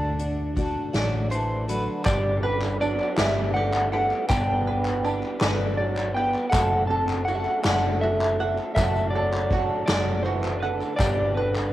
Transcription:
Already playing: D2 D3 A3 D4 F#4 A4
0.19 A3 D4 F#4, closed hi-hat
0.56 D3 A3 D4 F#4, kick, closed hi-hat
0.93 A1 D3 F#3 A3 D4 F#4 D5, snare, closed hi-hat
1.30 D3 E3 A3 D4 F#4 C5, closed hi-hat
1.68 D3 F#3 A3 D4 F#4 B4, closed hi-hat
2.05 G1 G2 D3 G3 B3 D4 G4 D5 G5, kick, clap, ride, tambourine
2.37 C3 A4
2.43 D3 B4, ride
2.61 clap, tambourine
2.80 F#3 B3 D4 D5, ride, tambourine
3.00 clap
3.17 G1 G2 D3 G3 B3 D4 G4 D5 E5, snare, clap, ride, tambourine
3.54 A3 G4 F#5, ride
3.73 clap
3.91 G3 A3 B3 D4 G4 F#5 B5, ride
4.11 clap
4.28 G1 G2 D3 G3 B3 D4 G4 G5, kick, clap, ride, tambourine
4.67 B4, ride
4.85 clap, tambourine
5.04 G3 B3 D4 G4, ride, tambourine
5.23 clap
5.40 G1 D3 B3 D4 B4 D5, snare, clap, ride, tambourine
5.44 G2 D3
5.77 F#3 D5, ride
5.97 clap
6.14 B3 D4 G4 G5, ride
6.18 G3
6.34 clap
6.50 F#1 F#3 A3 F#4 F#5, kick, clap, ride
6.54 A3 D4 A4, tambourine
6.87 C4 A4 A5, ride
7.09 clap, tambourine
7.25 F#3 A3 D4 F#4 F#5, ride, tambourine
7.30 G3 A4
7.35 A3 E5
7.40 F#5
7.45 clap
7.62 F#1 A3 D4 A4 D5 F#5, snare, clap, ride, tambourine
7.67 F#3
7.99 A3 E5, ride
8.03 F#4
8.21 clap
8.40 A3 D4 A4 F#5, ride
8.58 clap
8.74 F#1 F#3 A3 D4 F#4 A4 E5, kick, clap, ride, tambourine
8.96 tambourine
9.10 F#3 D5
9.14 A4, ride
9.33 clap
9.50 F#3 A3 D4 F#4 A4, kick, clap, ride
9.86 F#1 F#3 A3 D4 A4 D5, snare, clap, ride, tambourine
10.22 E3 F#4 C5, clap, ride
10.44 clap
10.60 D3 A4 B4 F#5, ride
10.64 A3 D4
10.82 clap, tambourine
10.96 G1 G2 G3 D5 G5, kick, clap, ride
11.00 D3 G3 B3 D4 G4, tambourine
11.35 D3 B4, ride
11.55 clap, tambourine

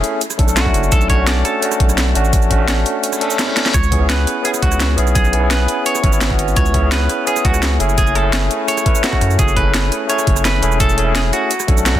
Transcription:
Already playing: A3 C#4 E4 G#4
0.04 closed hi-hat, cabasa
0.21 closed hi-hat, cabasa
0.30 cross-stick, cabasa
0.38 B1 A3 C#4 D4 A4, kick, closed hi-hat
0.47 A3 C#4 D4 A4, cabasa
0.57 F#4, snare, closed hi-hat, cabasa
0.63 A3 C#4 D4, kick, cross-stick
0.68 E4
0.74 F#1, closed hi-hat, cabasa
0.83 cabasa
0.92 B1 A4, kick, closed hi-hat, cabasa
1.01 cabasa
1.08 A3 C#4 D4 F#4 C#5, kick, closed hi-hat
1.16 A3 C#4 D4
1.21 F#4
1.27 D5, snare, closed hi-hat, cabasa
1.45 A4, cross-stick, closed hi-hat, cabasa
1.60 A3 C#4 D4, closed hi-hat, cabasa
1.65 F#4
1.72 cross-stick, cabasa
1.80 B1, kick, closed hi-hat
1.89 cross-stick, cabasa
1.98 snare, closed hi-hat, cabasa
2.14 A1 A3 C#4 D4 F#4, closed hi-hat, cabasa
2.25 cabasa
2.33 kick, closed hi-hat, cabasa
2.42 cabasa
2.49 A3 C#4 D4 F#4, kick, closed hi-hat
2.57 A3 C#4 D4
2.62 F#4
2.68 snare, closed hi-hat, cabasa
2.86 closed hi-hat, cabasa
3.04 closed hi-hat, reverse cymbal, cabasa
3.13 cross-stick, cabasa
3.20 A3 C#4 D4 A4, closed hi-hat
3.29 A3 C#4 D4 A4, cabasa
3.39 snare, closed hi-hat, cabasa
3.47 A3 C#4 D4 E4, cross-stick
3.57 snare, closed hi-hat, cabasa
3.66 snare, cabasa
3.74 C#2 C#5, kick, closed hi-hat, cabasa
3.83 cabasa
3.91 B3 C#4 E4 G#4, kick, closed hi-hat
3.99 B3 C#4 E4
4.03 G#4
4.10 B4, snare, closed hi-hat, cabasa
4.27 cross-stick, closed hi-hat, cabasa
4.42 B3 C#4 E4 G#4, closed hi-hat, cabasa
4.47 G#4
4.54 cross-stick, cabasa
4.62 C#2 F#4, kick, closed hi-hat
4.72 cross-stick, cabasa
4.80 snare, closed hi-hat, cabasa
4.97 B1 B3 C#4 E4 G#4, closed hi-hat, cabasa
5.07 cabasa
5.15 G#4, kick, closed hi-hat, cabasa
5.25 cabasa
5.32 B3 C#4 E4 G#4, closed hi-hat
5.40 B3 C#4 E4
5.45 G#4
5.51 B4, snare, closed hi-hat, cabasa
5.68 closed hi-hat, cabasa
5.86 C#5, closed hi-hat, cabasa
5.95 cross-stick, cabasa
6.02 G#1 B3 C#4 E4 C#5, kick, closed hi-hat
6.12 B3 C#4 E4 C#5, cabasa
6.21 snare, closed hi-hat, cabasa
6.28 B3 C#4 E4, kick, cross-stick
6.33 F#4
6.39 G#1, closed hi-hat, cabasa
6.48 cabasa
6.56 C#2 C#5, kick, closed hi-hat, cabasa
6.66 cabasa
6.73 B3 C#4 E4 G#4, kick, closed hi-hat
6.81 B3 C#4 E4
6.86 G#4
6.92 B4, snare, closed hi-hat, cabasa
7.09 cross-stick, closed hi-hat, cabasa
7.25 B3 C#4 E4 G#4, closed hi-hat, cabasa
7.30 G#4
7.36 cross-stick, cabasa
7.45 C#2 F#4, kick, closed hi-hat
7.54 cross-stick, cabasa
7.63 snare, closed hi-hat, cabasa
7.79 F#1 A3 C#4 E4 G#4, closed hi-hat, cabasa
7.89 cabasa
7.98 G#4, kick, closed hi-hat, cabasa
8.07 cabasa
8.14 A3 C#4 E4 G#4 A4, closed hi-hat
8.22 A3 C#4 E4
8.27 G#4
8.33 B4, snare, closed hi-hat, cabasa
8.51 closed hi-hat, cabasa
8.68 C#5, closed hi-hat, cabasa
8.77 cross-stick, cabasa
8.85 A3 C#4 E4 B4, kick, closed hi-hat
8.94 A3 C#4 E4 B4, cabasa
9.04 F#4, snare, closed hi-hat, cabasa
9.10 A3 C#4 E4, kick, cross-stick
9.15 F#4
9.21 F#2, cross-stick, closed hi-hat, cabasa
9.30 cabasa
9.39 F#1 G#4, kick, closed hi-hat, cabasa
9.48 cabasa
9.55 A3 C#4 E4 G#4 B4, kick, closed hi-hat
9.63 A3 C#4 E4
9.68 G#4
9.74 snare, closed hi-hat, cabasa
9.92 cross-stick, closed hi-hat, cabasa
10.07 A3 C#4 E4 C#5, closed hi-hat, cabasa
10.12 G#4
10.19 cross-stick, cabasa
10.27 F#1, kick, closed hi-hat
10.36 cross-stick, cabasa
10.45 B4, snare, closed hi-hat, cabasa
10.61 E1 A3 C#4 E4 G#4, closed hi-hat, cabasa
10.72 cabasa
10.80 A4, kick, closed hi-hat, cabasa
10.89 cabasa
10.96 A3 C#4 E4 G#4, closed hi-hat
11.04 A3 C#4 E4
11.09 G#4
11.15 G#4, snare, closed hi-hat, cabasa
11.33 F#4, closed hi-hat, cabasa
11.51 closed hi-hat, cabasa
11.60 cross-stick, cabasa
11.67 B1 A3 C#4 D4 A4, kick, closed hi-hat
11.76 A3 C#4 D4 A4, cabasa
11.86 F#4, snare, closed hi-hat, cabasa
11.93 A3 C#4 D4, kick, cross-stick

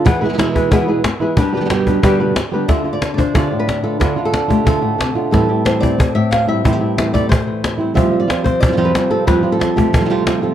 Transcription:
0.05 E3 B3 E4 G#4 B4, muted nylon-string guitar stroke, cajon bass
0.21 B2 E3 G#3 B3 E4 G#4 B4, cajon slap
0.25 B2 E3 G#3 B3 E4
0.29 B2 G#3 B3 E4
0.34 E2 E3 G#3 B3 E4
0.38 B2 E3 G#3 B3 E4, muted nylon-string guitar stroke, cajon slap
0.55 E4 G#4 B4, cajon bass
0.71 E2 B2 E3 G#3 B3 E4 G#4 B4, cajon bass
0.88 E4 G#4 B4
1.04 muted nylon-string guitar stroke, cajon slap
1.20 E3 G#3 B3 E4 G#4 B4
1.37 G3 D4 G4 B4, muted nylon-string guitar stroke, cajon bass
1.53 B2 D3 G3 B3 D4 G4 B4
1.57 B2 B3 G4
1.61 D3 G3 B3 G4
1.65 B2 D3 G3 B3 G4
1.70 G2 B2 D3 G3 B3 G4, muted nylon-string guitar stroke, cajon slap
1.87 D4 G4 B4, cajon bass
2.02 G2 B2 D3 G3 B3 D4 G4 B4, cajon bass
2.20 D4 G4 B4
2.35 muted nylon-string guitar stroke, cajon slap
2.52 D3 G3 B3 D4 G4 B4
2.68 D3 A3 D4 F4 E5, cajon bass, cajon slap
2.84 A3 D4 F4, cajon slap
2.93 D5
3.02 muted nylon-string guitar stroke, cajon slap
3.14 D4 D5
3.18 A3 D4 F4 C5, cajon bass
3.34 D3 A3 D4 F4 D5, cajon bass
3.51 A2 A3 D4 F4
3.60 B4
3.67 muted nylon-string guitar stroke, cajon slap
3.84 A3 D4 F4 A4
4.00 D3 A3 D4 F4 B4, cajon bass, cajon slap
4.16 A3 D4 F4
4.25 A4
4.33 D4, muted nylon-string guitar stroke, cajon slap
4.48 A3 D4 F4 G4, cajon bass
4.65 D3 A3 D4 F4 A4, cajon bass
4.82 A2 A3 D4 F4
4.98 C3, muted nylon-string guitar stroke, cajon slap
5.15 B2 A3 D4 F4
5.31 A2 E3 G3 C4 E4 A4, cajon bass, cajon slap
5.49 G3 C4 E4 G4, cajon slap
5.65 E3 G3 C4 E4 C5, cajon slap
5.80 G3 C4 E4 D5, cajon bass
5.98 A4, muted nylon-string guitar stroke, cajon bass
6.15 A2 E5
6.31 F5, cajon slap
6.48 G3 C4 E4 E5
6.64 A2 E3 G3 C4 E4, cajon bass
6.73 G4
6.80 G3 C4 E4 G4, cajon slap
6.97 E3 G3 C4 E4, cajon slap
7.13 G3 A3 C4 E4 D5, cajon bass
7.29 C5, muted nylon-string guitar stroke, cajon bass
7.47 E3
7.64 cajon slap
7.78 G3 C4 E4 C5
7.94 F2 A2 F3 G3 C4 F4 E5, cajon bass
8.11 F3 G3 C4 F4
8.20 D5
8.28 F3 G3 C4 F4, cajon slap
8.44 C4 C5, cajon bass
8.60 D5, muted nylon-string guitar stroke, cajon bass
8.68 A2 F3 G3 C4 F4
8.73 A2 F3 G3 C4 F4
8.77 F2 A2 C3 F3 G3 C4 F4
8.85 B4
8.93 F3 G3 C4 F4, cajon slap
9.10 F3 G3 C4 F4 A4
9.27 F2 A2 F3 G3 C4 F4 B4, cajon bass, cajon slap
9.43 F3 G3 C4 F4 G4
9.52 A4
9.59 F3 G3 C4 F4, cajon slap
9.76 A3 G4, cajon bass
9.93 A2 F3 A4, muted nylon-string guitar stroke, cajon bass
9.97 A2 G3 C4 F4
10.01 F3 G3 C4 F4
10.05 A2 C3 F3 G3 C4 F4
10.10 F2 A2 F3 G3 C4 F4
10.25 F3 G3 C4 F4, cajon slap
10.42 F3 G3 C4 F4 A4

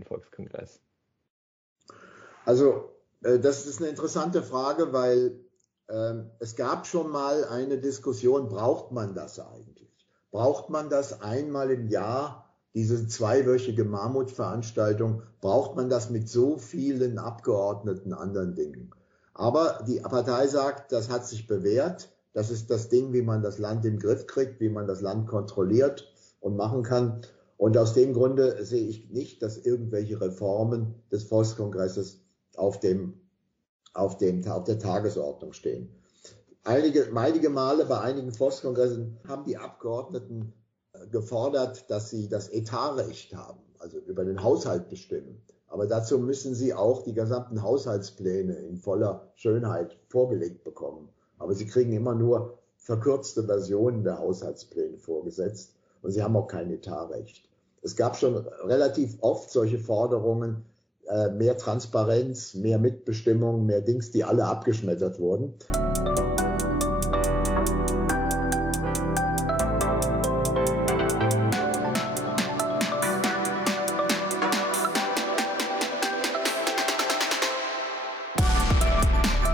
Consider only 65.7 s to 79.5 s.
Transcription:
Already playing: D1 C3 D3 F#3 A3 C4 D4 F#4 C5 D5
65.74 E5, closed hi-hat
65.95 closed hi-hat
66.06 D5
66.16 E1 E3 G3 B3 D4 E4 F#4 B4 D5, closed hi-hat
66.36 E1 E3 G3 B3 D4 E4 F#4 B4 D5 F#5, closed hi-hat
66.60 closed hi-hat
66.81 D5, closed hi-hat
67.02 closed hi-hat
67.12 E3 G3 B3 D4 F#4 D5
67.24 closed hi-hat
67.43 E3 G3 B3 D4, closed hi-hat
67.47 F#4
67.56 E1 G3 E4 F#4 B4 D5
67.67 closed hi-hat
67.88 closed hi-hat
68.07 E1 C3 E3 C4 D4 E4 G4 B4 D5 G5, closed hi-hat
68.11 G4
68.31 closed hi-hat
68.52 G5, closed hi-hat
68.74 closed hi-hat
68.83 E3 C4 D4 G4 B4
68.95 closed hi-hat
69.17 G5, closed hi-hat
69.38 closed hi-hat
69.49 E5
69.59 A1 G3 A3 C4 E4 G4 A4 C5 E5, closed hi-hat
69.79 A1 G3 A3 C4 E4 G4 C5 D5 E5, closed hi-hat
69.83 A4
70.02 closed hi-hat
70.24 C5, closed hi-hat
70.45 closed hi-hat
70.55 G3 A3 C4 E4 A4 C5
70.67 closed hi-hat
70.86 A1 G3 A3 C4 E4 G4 C5 F#5, closed hi-hat
70.90 A4
70.99 A1 A3 E4 G4 C5 F#5
71.10 closed hi-hat
71.20 A2 A3 E4 G4 C5 G5
71.31 closed hi-hat
71.52 D1 F#3 A3 D4 F#4 C5 D5 F#5, snare, closed hi-hat, riser
71.63 D5
71.74 F#4, closed hi-hat
71.85 A5
71.95 E5 A5, snare, closed hi-hat
72.06 D5
72.17 F#4, closed hi-hat
72.28 D5
72.38 F#4, snare, closed hi-hat
72.49 A5
72.59 E5 A5, closed hi-hat
72.70 D5
72.81 F#4, snare, closed hi-hat
72.92 D5
73.02 E1 E3 G3 E4 F#4 B4 D5, open hi-hat
73.13 F#5
73.24 E1 G3 E4 F#4 B4 D5 F#5, snare, closed hi-hat
73.35 D5
73.45 F#4, closed hi-hat
73.56 D5
73.67 F#4 D5, snare, closed hi-hat
73.77 F#5
73.88 F#5, closed hi-hat
73.99 D5
74.09 F#4, snare, closed hi-hat
74.20 D5
74.31 F#4, closed hi-hat
74.42 E1 G3 E4 F#4 B4 D5 F#5
74.52 F#5, snare, closed hi-hat
74.63 D5
74.74 F#4, open hi-hat
74.85 D5, high woodblock
74.95 E1 C3 C4 E4 G4 B4 D5 G5, snare, closed hi-hat
75.06 G5
75.16 G5, snare, closed hi-hat
75.27 D5
75.38 G4 G5, snare, closed hi-hat
75.49 D5
75.59 G4, snare, closed hi-hat
75.70 G5
75.81 G5, snare, closed hi-hat
75.92 D5
76.02 G4 G5, snare, closed hi-hat
76.13 D5
76.24 G4, snare, closed hi-hat
76.35 E5 G5
76.45 A1 G3 A3 E4 G4 C5 E5 A5, snare, open hi-hat
76.56 E5
76.66 A1 A3 E4 G4 C5 E5 G5, snare, closed hi-hat
76.77 E5, snare
76.88 G4, snare, closed hi-hat
76.99 A5, snare, high woodblock
77.09 E5 A5, snare, closed hi-hat
77.20 E5, snare
77.31 G4, snare, closed hi-hat
77.42 C5 E5, snare
78.38 D1 A3 D4 F#4 C5 D5 F#5 D6, kick, closed hi-hat, crash, downlifter
78.49 A5
78.59 A5, closed hi-hat
78.70 D5, kick
78.81 F#4 E5, closed hi-hat
78.92 D5
79.02 F#4, kick, closed hi-hat
79.13 A5
79.24 A5, snare, closed hi-hat
79.34 D5
79.45 F#4 E5, closed hi-hat

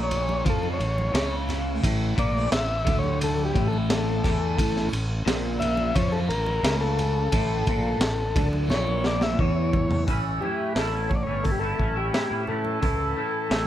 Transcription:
Already playing: A#1 A#2 C#3 E3 A3 E4
0.03 C#5
0.11 ride, low conga
0.29 high conga
0.44 F2 C#3 F3, kick, ride, low conga
0.50 A4
0.63 high conga
0.73 C#5
0.79 A1 A2, ride
0.98 high conga
1.10 C#2 E3
1.14 C#3, snare, ride
1.49 snare, ride, low conga
1.72 A3
1.83 A1 A2, kick, ride
2.16 A#1 A#2 D5, kick, ride
2.33 A3
2.52 A1 A2 E5, snare, ride
2.85 D2 D3, kick, ride, low conga
2.96 A2 C#5
3.04 high conga
3.21 A4, ride, low conga
3.38 high conga
3.45 G4
3.54 A1 A2, kick, ride
3.58 E3
3.67 A4
3.73 high conga
3.90 A4, snare, ride
4.21 E2 E3 A3, kick, low conga
4.25 snare, ride
4.58 A1 A2, kick, ride
4.77 snare
4.84 C#4
4.92 A1 A2, ride
5.26 A#1 A#2, snare, ride
5.48 C#3
5.60 E5, ride, low conga
5.77 high conga
5.95 F2 F3 C#5, kick, ride, low conga
6.10 E3 A4, high conga
6.29 A1 A2 A#4, ride
6.46 high conga
6.63 C#2 C#3, snare, ride
6.72 A3
6.81 A4
6.99 ride, low conga
7.32 A1 A2 A3, kick, ride
7.66 A#1 A#2, kick, ride, low conga
7.99 A1 A2, snare, ride
8.35 D2 D3, kick, ride, low conga
8.53 high conga
8.60 E3
8.68 A#1 A#2 C#5, snare, high conga, low conga
8.87 high conga
9.04 D5, snare
9.21 A3 E5, snare, high conga
9.39 E2 E3 C#5, kick
9.73 kick, low conga
9.85 A3
9.91 floor tom
10.07 A1 A2 E3 A3 C#4 E4, kick, open hi-hat
10.41 E3 A3 C#4 E4 G4, high conga
10.75 A1 A2 E3 A3 C#4 E4 A4, snare, open hi-hat
10.92 A3 C#4 E4
11.09 C#5, muted clean electric guitar stroke, kick, low conga
11.15 D5
11.23 G1 E4 C#5
11.28 A3 C#4
11.44 A4, kick, open hi-hat
11.52 G4
11.59 A3 C#4 E4 A4
11.78 A1 E3 A3 C#4 E4, kick, high conga
11.96 A3 C#4 E4 G4
12.12 A2 E3 A3 C#4 E4, snare, open hi-hat
12.30 A2 A3 C#4 E4
12.47 E3 A3 C#4 E4 A4, low conga
12.64 high conga
12.80 C#2 A2 E3 A3 C#4 E4 A4, kick, open hi-hat
13.15 E3 A3 C#4 E4
13.50 A1 A2 E3 A3 C#4 E4, snare, open hi-hat

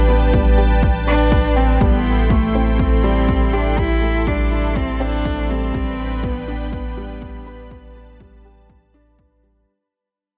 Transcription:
Already playing: A1 G3 B3 D4 B4 G5 A5
0.08 B3, shaker
0.21 shaker
0.33 G3, kick, shaker
0.46 shaker
0.58 G4, shaker
0.70 shaker
0.82 kick, shaker
0.95 shaker
1.07 D4 B4, shaker
1.19 shaker
1.32 B4, kick, shaker
1.44 shaker
1.56 C4 G5, shaker
1.69 shaker
1.81 A1 G3 B3 E4 A4 G5 C6, kick, shaker
1.93 shaker
2.06 shaker
2.18 shaker
2.30 A3, kick, shaker
2.43 shaker
2.55 C4, shaker
2.67 shaker
2.79 A3 C4, kick, shaker
2.92 shaker
3.04 G3, shaker
3.16 shaker
3.28 kick, shaker
3.41 shaker
3.53 D4 G4, shaker
3.65 shaker
3.78 E4 G4 A5, kick, shaker
3.90 shaker
4.02 A3, shaker
4.15 shaker
4.27 G3 D4, kick, shaker
4.39 shaker
4.51 E4, shaker
4.64 shaker
4.76 C4, kick, shaker
4.88 shaker
5.00 C4 D4, shaker
5.13 shaker
5.25 A3, kick, shaker
5.37 shaker
5.50 G3 C4, shaker
5.62 shaker
5.74 A1 G3 D4 B4 G5 B5, kick, shaker
5.87 shaker
5.99 shaker
6.11 shaker
6.23 B3, kick, shaker
6.36 shaker
6.48 B3 D4, shaker
6.60 shaker
6.72 B3, kick, shaker
6.85 shaker
6.97 G3, shaker
7.10 shaker
7.22 kick, shaker
7.34 shaker
7.46 B4, shaker
7.59 shaker
7.71 B4 A5, kick, shaker
7.83 shaker
7.95 B3, shaker
8.08 shaker
8.20 G3, kick, shaker
8.33 shaker
8.45 G4, shaker
8.58 shaker
8.70 kick, shaker
8.82 shaker
8.94 D4, shaker
9.07 shaker
9.18 B3, kick, shaker
9.31 shaker
9.43 G3, shaker
9.56 shaker

